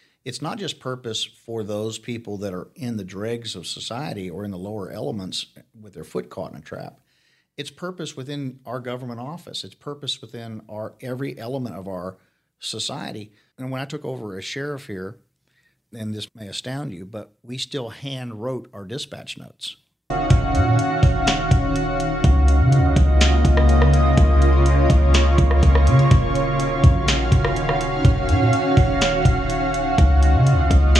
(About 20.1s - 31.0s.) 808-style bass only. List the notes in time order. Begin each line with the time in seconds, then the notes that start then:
Already playing: D#1
20.31 D#1
20.55 A#2
21.03 D#1
21.51 D#1
22.24 C#2
22.60 C#3
22.78 C#2
22.96 C#2
23.45 C#2
24.18 C#2
24.90 C#2
25.38 C#2
25.63 C#2
25.87 C#3
26.11 D#1
26.84 A#1
27.32 D#1
28.05 D#1
28.29 A#2
28.77 D#1
29.25 D#1
29.98 C#2
30.34 C#3
30.52 C#2
30.71 C#2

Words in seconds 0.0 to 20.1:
it's not just purpose for those people that are in the dregs of society or in the lower elements with their foot caught in a trap. It's purpose within our government office. It's purpose within our every element of our society. And when I took over as sheriff here, and this may astound you, but we still hand wrote our dispatch notes.